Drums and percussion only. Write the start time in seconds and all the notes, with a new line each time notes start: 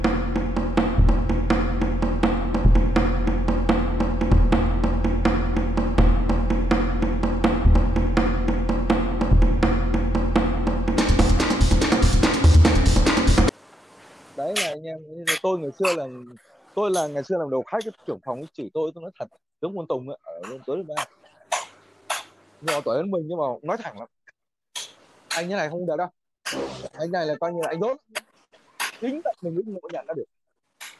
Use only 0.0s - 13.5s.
0.04 high bongo
0.36 high bongo
0.56 high bongo
0.77 high bongo
1.09 high bongo
1.29 high bongo
1.50 high bongo
1.81 high bongo
2.02 high bongo
2.23 high bongo
2.54 high bongo
2.75 high bongo
2.96 high bongo
3.27 high bongo
3.48 high bongo
3.69 high bongo
4.00 high bongo
4.21 high bongo
4.32 high bongo
4.52 high bongo
4.84 high bongo
5.04 high bongo
5.25 high bongo
5.57 high bongo
5.77 high bongo
5.98 high bongo
6.29 high bongo
6.50 high bongo
6.71 high bongo
7.02 high bongo
7.23 high bongo
7.44 high bongo
7.75 high bongo
7.96 high bongo
8.17 high bongo
8.48 high bongo
8.69 high bongo
8.90 high bongo
9.21 high bongo
9.42 high bongo
9.63 high bongo
9.94 high bongo
10.15 high bongo
10.36 high bongo
10.67 high bongo
10.88 high bongo
10.98 snare, closed hi-hat, high bongo
11.09 closed hi-hat
11.19 open hi-hat, high bongo
11.29 closed hi-hat
11.40 snare, closed hi-hat
11.50 closed hi-hat, high bongo
11.61 open hi-hat
11.71 closed hi-hat, high bongo
11.81 snare, closed hi-hat
11.92 closed hi-hat, high bongo
12.02 open hi-hat
12.13 closed hi-hat
12.23 snare, closed hi-hat, high bongo
12.34 closed hi-hat
12.44 open hi-hat, high bongo
12.54 closed hi-hat
12.65 snare, closed hi-hat, high bongo
12.75 closed hi-hat
12.86 open hi-hat
12.96 closed hi-hat, high bongo
13.06 snare, closed hi-hat
13.17 closed hi-hat, high bongo
13.27 open hi-hat
13.38 closed hi-hat, high bongo